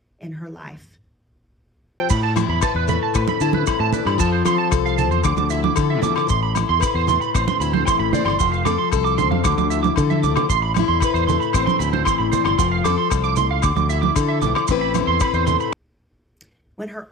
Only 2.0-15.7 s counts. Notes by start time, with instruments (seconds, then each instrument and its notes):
2.09 steel-string acoustic guitar A2, fingered electric bass A2, clean electric guitar B5, kick, crash, maracas
2.23 clean electric guitar A5
2.36 steel-string acoustic guitar E4, cross-stick, closed hi-hat, high conga, low agogo, maracas
2.48 fingered electric bass E2, clean electric guitar B5
2.61 steel-string acoustic guitar B4, clean electric guitar A5, kick, cross-stick, low agogo, maracas
2.75 fingered electric bass E2, clean electric guitar B4
2.88 steel-string acoustic guitar A3, clean electric guitar B5, closed hi-hat, low conga, maracas
3.03 clean electric guitar A5
3.14 fingered electric bass A2, steel-string acoustic guitar C4, clean electric guitar B4, kick, cross-stick, low agogo, maracas
3.27 clean electric guitar B5, high conga, maracas
3.40 fingered electric bass D3, steel-string acoustic guitar E4, clean electric guitar A5, closed hi-hat, maracas
3.53 clean electric guitar B4, high conga
3.66 steel-string acoustic guitar E3, clean electric guitar B5, kick, cross-stick, low agogo, maracas
3.80 fingered electric bass A2, clean electric guitar A5
3.93 clean electric guitar B4, steel-string acoustic guitar D5, closed hi-hat, low conga, maracas
4.05 fingered electric bass G2, clean electric guitar B5, cross-stick, low agogo
4.18 fingered electric bass F2, steel-string acoustic guitar F3 C4 F4 A4, clean electric guitar A5, kick, maracas
4.32 clean electric guitar C5
4.45 fingered electric bass F3, steel-string acoustic guitar A4, clean electric guitar C6, cross-stick, closed hi-hat, high conga, low agogo, maracas
4.58 clean electric guitar A5
4.71 fingered electric bass C2, steel-string acoustic guitar A4, kick, cross-stick, low agogo, maracas
4.86 clean electric guitar F5, maracas
4.98 steel-string acoustic guitar C4, clean electric guitar A5, closed hi-hat, low conga, maracas
5.10 fingered electric bass E2, clean electric guitar C5, maracas
5.23 fingered electric bass D2, steel-string acoustic guitar D3, clean electric guitar D6, kick, cross-stick, low agogo, maracas
5.36 fingered electric bass D2, clean electric guitar D6, high conga, maracas
5.50 steel-string acoustic guitar E4, clean electric guitar E5, closed hi-hat, maracas
5.64 clean electric guitar D6, high conga
5.76 fingered electric bass D3, steel-string acoustic guitar A4, kick, cross-stick, low agogo, maracas
5.90 clean electric guitar E5
6.02 fingered electric bass E2, steel-string acoustic guitar F3, clean electric guitar D6, closed hi-hat, low conga, maracas
6.16 clean electric guitar D6, cross-stick, low agogo
6.27 fingered electric bass A1, steel-string acoustic guitar A2, clean electric guitar C6, kick, maracas
6.43 clean electric guitar B5
6.55 steel-string acoustic guitar E4, cross-stick, closed hi-hat, high conga, low agogo, maracas
6.69 fingered electric bass E2, clean electric guitar C6
6.80 steel-string acoustic guitar B4, clean electric guitar B5, kick, cross-stick, low agogo, maracas
6.94 fingered electric bass E2, clean electric guitar C5
7.07 steel-string acoustic guitar A3, clean electric guitar C6, closed hi-hat, low conga, maracas
7.21 clean electric guitar B5, maracas
7.34 fingered electric bass A1, steel-string acoustic guitar C4, clean electric guitar C5, kick, cross-stick, low agogo, maracas
7.48 clean electric guitar C6, high conga, maracas
7.60 fingered electric bass D2, steel-string acoustic guitar E4, clean electric guitar B5, closed hi-hat, maracas
7.73 clean electric guitar C5, high conga
7.86 steel-string acoustic guitar E3, clean electric guitar C6, kick, cross-stick, low agogo, maracas
7.99 fingered electric bass A1, clean electric guitar B5
8.13 clean electric guitar C5, steel-string acoustic guitar D5, closed hi-hat, low conga, maracas
8.25 fingered electric bass G1, clean electric guitar C6, cross-stick, low agogo
8.39 fingered electric bass F1, steel-string acoustic guitar F3, clean electric guitar C6, kick, maracas
8.52 clean electric guitar F5, maracas
8.65 fingered electric bass F2, steel-string acoustic guitar A4, clean electric guitar D6, cross-stick, closed hi-hat, low conga, low agogo, maracas
8.78 clean electric guitar C6
8.92 fingered electric bass C2, steel-string acoustic guitar A4, kick, cross-stick, low agogo, maracas
9.05 clean electric guitar D6, maracas
9.18 steel-string acoustic guitar C4, clean electric guitar C6, closed hi-hat, low conga, maracas
9.31 fingered electric bass F2, clean electric guitar F5, high conga
9.44 fingered electric bass D2, steel-string acoustic guitar D3, clean electric guitar D6, kick, cross-stick, low agogo, maracas
9.58 fingered electric bass D2, clean electric guitar D6, high conga, maracas
9.70 steel-string acoustic guitar E4, clean electric guitar E5, closed hi-hat, maracas
9.83 clean electric guitar D6, high conga, maracas
9.96 fingered electric bass D3, steel-string acoustic guitar A4, kick, cross-stick, low conga, low agogo, maracas
10.10 clean electric guitar E5, high conga, maracas
10.23 fingered electric bass D2, steel-string acoustic guitar F3, clean electric guitar D6, closed hi-hat, low conga, maracas
10.36 clean electric guitar D6, cross-stick, low conga, low agogo, maracas
10.50 fingered electric bass A1, steel-string acoustic guitar A2, clean electric guitar C6, kick, maracas
10.62 clean electric guitar B5
10.74 cross-stick, closed hi-hat, high conga, low agogo, maracas
10.79 steel-string acoustic guitar E4
10.88 fingered electric bass E2, clean electric guitar C6
11.00 clean electric guitar B5, kick, cross-stick, low agogo, maracas
11.04 steel-string acoustic guitar B4
11.14 fingered electric bass E2, clean electric guitar C5, maracas
11.27 steel-string acoustic guitar A3, clean electric guitar C6, closed hi-hat, low conga, maracas
11.40 clean electric guitar B5, maracas
11.53 fingered electric bass A1, steel-string acoustic guitar C4, clean electric guitar C5, kick, cross-stick, low agogo, maracas
11.66 clean electric guitar C6, high conga, maracas
11.79 fingered electric bass D2, steel-string acoustic guitar E4, clean electric guitar B5, closed hi-hat, maracas
11.93 clean electric guitar C5, high conga
12.05 steel-string acoustic guitar E3, clean electric guitar C6, kick, cross-stick, low agogo, maracas
12.18 fingered electric bass A1, clean electric guitar B5
12.32 clean electric guitar C5, steel-string acoustic guitar D5, closed hi-hat, low conga, maracas
12.45 fingered electric bass G1, clean electric guitar C6, cross-stick, low agogo
12.58 fingered electric bass F1, steel-string acoustic guitar F3, clean electric guitar C6, kick, maracas
12.72 clean electric guitar F5
12.84 fingered electric bass F2, steel-string acoustic guitar A4, clean electric guitar D6, cross-stick, closed hi-hat, high conga, low agogo, maracas
12.98 clean electric guitar C6
13.10 fingered electric bass C2, steel-string acoustic guitar F3, kick, cross-stick, low agogo, maracas
13.24 clean electric guitar D6, maracas
13.36 steel-string acoustic guitar E3, clean electric guitar C6, closed hi-hat, low conga, maracas
13.50 fingered electric bass C#2, clean electric guitar F5
13.62 fingered electric bass D2, steel-string acoustic guitar D3, clean electric guitar D6, kick, cross-stick, low agogo, maracas
13.76 fingered electric bass D2, clean electric guitar D6, high conga, maracas
13.89 steel-string acoustic guitar E4, clean electric guitar E5, closed hi-hat, maracas
14.02 clean electric guitar D6, high conga
14.16 fingered electric bass D3, steel-string acoustic guitar A4, kick, cross-stick, low agogo, maracas
14.28 clean electric guitar E5
14.42 fingered electric bass B1, steel-string acoustic guitar F3, clean electric guitar D6, closed hi-hat, low conga, maracas
14.55 clean electric guitar D6, cross-stick, low agogo
14.67 fingered electric bass A1, steel-string acoustic guitar A2 A3 C4 E4, muted clean electric guitar stroke, kick, maracas
14.72 steel-string acoustic guitar B4
14.81 clean electric guitar B5
14.94 steel-string acoustic guitar E4, cross-stick, closed hi-hat, high conga, low agogo, maracas
15.07 fingered electric bass E2, clean electric guitar C6
15.20 steel-string acoustic guitar B4, clean electric guitar B5, kick, cross-stick, low agogo, maracas
15.33 fingered electric bass E2, clean electric guitar C5, maracas
15.47 steel-string acoustic guitar A3, clean electric guitar C6, closed hi-hat, low conga, maracas
15.60 clean electric guitar B5, maracas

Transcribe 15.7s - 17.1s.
When her